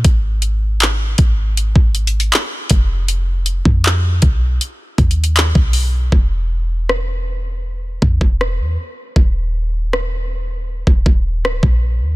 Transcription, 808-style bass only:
0.05 G#1
1.19 G#1
1.76 G#1
2.71 F1
3.66 F2
4.23 B1
4.98 D#2
5.55 B1
6.12 E1
8.02 E2
8.21 E1
8.59 E2
9.16 D#1
10.87 D#1
11.06 D#1
11.44 C#1
11.63 A#1
12.01 D#2

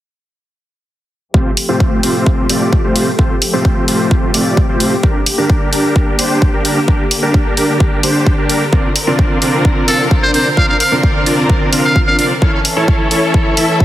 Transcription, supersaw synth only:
1.34 A3 C4 F4 G4 C5
1.69 A3 C4 F4 G4 C5
2.03 A3 C4 F4 G4 C5
2.50 A3 C4 F4 G4 D5
2.84 A3 C4 F4 G4 C5
3.19 A3 C4 F4 G4 C5
3.53 A3 C4 F4 G4 C5
3.88 A3 C4 F4 G4 C5
4.34 A3 C4 F4 G4 D5
4.69 A3 C4 F4 G4 C5
5.03 D4 G4 A#4
5.38 D4 G4 A#4
5.73 D4 G4 A#4
6.19 D4 G4 C5
6.53 D4 G4 A#4
6.88 D4 G4 A#4
7.23 D4 G4 A#4
7.57 D4 G4 A#4
8.03 D4 G4 C5
8.38 D4 G4 A#4
8.73 C4 D4 F4 A#4 D5
9.07 C4 D4 F4 A#4 D5
9.42 C4 D4 F4 A#4 D5
9.88 C4 D4 F4 A#4 F5
10.23 C4 D4 F4 A#4 D5
10.57 C4 D4 F4 A#4 D5
10.92 C4 D4 F4 A#4 D5
11.26 C4 D4 F4 A#4 D5
11.73 C4 D4 F4 A#4 F5
12.07 C4 D4 F4 A#4 D5
12.42 E4 A4 C#5
12.76 E4 A4 C#5
13.11 E4 A4 C#5
13.57 E4 A4 E5

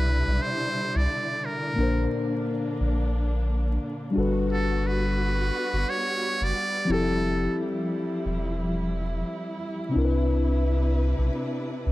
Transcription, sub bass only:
Already playing: C2
0.27 B1
0.95 C2
1.78 A#1
2.80 A#1
4.17 G1
5.73 G1
6.41 F#1
6.89 F1
8.25 E1
9.95 C2
11.18 B1
11.86 C2

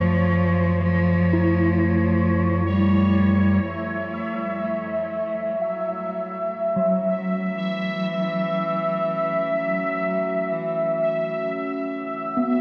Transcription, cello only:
Already playing: F3
2.67 G3
3.64 A3
4.60 A3
5.58 F#3
6.57 F#3
7.56 E3
9.54 F#3
10.52 E3

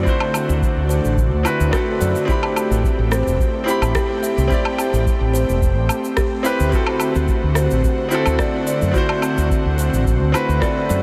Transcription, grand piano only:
Already playing: C4 E4 F#4 A4
0.03 C4 E4
0.07 F#4 C5
1.43 C4 E4 F#4 B4
1.71 C4 E4 F#4 A4
2.25 C4 E4 G4
2.31 B5
3.64 C4 E4
3.68 G4 B5
4.48 C4 E4 G4
4.54 D5
6.43 C4 E4 G4 B4
6.69 C4 E4 F#4
6.75 A4
8.09 C4 E4 F#4
8.14 A4
8.91 C4 E4
8.96 F#4 C5
10.32 C4 E4 F#4 B4
10.60 C4 E4 F#4 A4

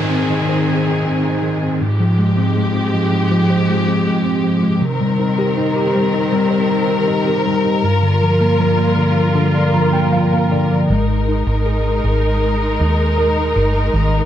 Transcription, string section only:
Already playing: D#3 C4 G#4
1.80 G#2 F3 G#3 G4
4.81 D#3 C4 A#4
7.83 G3 F4
10.90 G#3 D#4 A#4

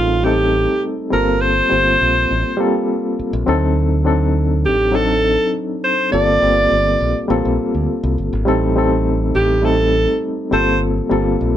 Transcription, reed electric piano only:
Already playing: G3 A3 C4 D#4 G#4 A4
0.23 G3 A3 C4 D#4 A4
1.10 G3 A#3 C4 F4 A4
1.70 G3 A#3 C4 F4 C5
2.57 G3 A#3 C4 F4 A4
3.46 F#3 C4 D4 D#4 A4
4.04 F#3 C4 D4 D#4 A4
4.92 F#3 C4 D4 D#4 A4
6.11 G3 A#3 C4 F4 A4
6.40 G3 A#3 C4 F4 G4
7.28 G3 A#3 C4 F4 A4
8.45 G3 A3 C4 D#4 A4
8.75 G3 A3 C4 D#4 A4
9.62 G3 A3 C4 D#4 A4
10.51 G3 A#3 C4 F4 A4
11.09 G3 A#3 C4 F4 A4

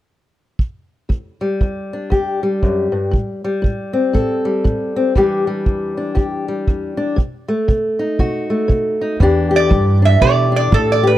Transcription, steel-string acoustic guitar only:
1.09 E2
1.41 G3
1.61 E2
1.93 D4
2.10 E2 G4
2.43 G3
2.63 F#2
2.92 G2
3.11 A2
3.44 G3
3.62 A2
3.93 C4
4.13 A2 A4
4.45 G3
4.64 A2
4.96 C4
5.15 E2 E3 G3 D4 G4
5.47 G3
5.66 E2
5.97 D4
6.15 E2 G4
6.48 G3
6.68 E2
6.97 D4
7.16 B2
7.48 A3
7.68 B2
7.99 D#4
8.19 B2 F#4
8.50 A3
8.68 B2
9.01 D#4
9.20 E2 E3 D4 G4
9.51 G4
9.69 E2
10.02 D4
10.21 E2 G4
10.52 D4
10.72 E2
11.03 G4

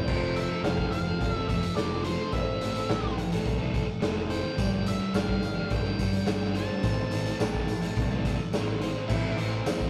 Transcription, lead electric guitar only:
Already playing: G5
0.36 E5
0.64 F5
0.91 F5
1.33 E5
1.49 E5
1.76 D5
2.04 C5
2.33 E5
4.31 G5
4.88 E5
5.15 F5
5.72 G5
6.56 A5
9.08 E4
9.37 C4

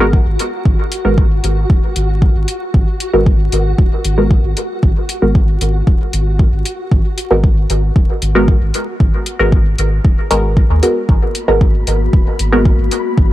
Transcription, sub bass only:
Already playing: G#1
0.26 G#1
0.65 G#1
1.05 G#1
1.44 G#1
1.70 D#1
1.96 G#1
2.35 G#1
2.74 G#1
3.13 G#1
3.52 G#1
3.78 D#1
4.04 G#1
4.44 G#1
4.83 G#1
5.22 G#1
5.61 G#1
5.87 D#1
6.13 G#1
6.52 G#1
6.91 G#1
7.31 G#1
7.70 G#1
7.96 D#1
8.22 G#1
8.61 G#1
9.00 G#1
9.39 G#1
9.78 G#1
10.04 D#1
10.31 G#1
10.70 D#2
11.09 G#1
11.48 G#1
11.87 G#1
12.13 D#1
12.39 G#1
12.78 G#1
13.18 G#1

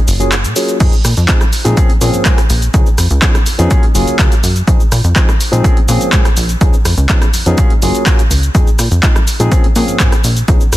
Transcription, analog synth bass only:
0.08 F#1
0.44 A#2
0.80 F2
1.05 A#2
1.17 F2
1.65 A#2
2.01 A#2
2.14 G#2
2.26 G#2
2.50 A#1
2.74 C#2
2.98 F2
3.10 C#2
3.47 F2
3.59 F2
3.95 F#1
4.07 C#2
4.19 C#2
4.43 F#2
4.68 F2
4.92 A#2
5.04 F2
5.53 A#2
5.88 A#2
6.01 G#2
6.13 G#2
6.37 A#1
6.61 C#2
6.85 F2
6.97 C#2
7.34 F2
7.46 F2
7.82 F#1
8.30 C#2
8.55 F2
8.79 A#2
8.91 F2
9.40 A#2
9.76 A#2
9.88 G#2
10.00 G#2
10.24 A#1
10.48 C#2
10.72 F2

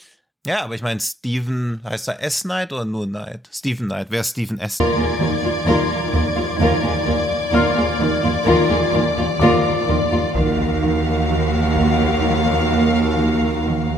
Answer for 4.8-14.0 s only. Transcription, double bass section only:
5.20 D#2
5.67 D#2
6.14 D#2
6.61 D#2
7.07 D#2
7.53 D#2
8.00 D#2
8.47 D#2
8.94 D#2
9.41 D#2
9.89 D#2
10.36 D#2

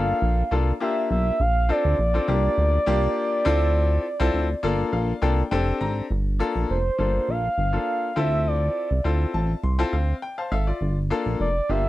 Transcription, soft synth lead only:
Already playing: F5
0.82 E5
1.11 E5
1.41 F5
1.70 D5
6.70 C5
7.30 F5
8.18 E5
8.47 D5
11.41 D5
11.70 E5

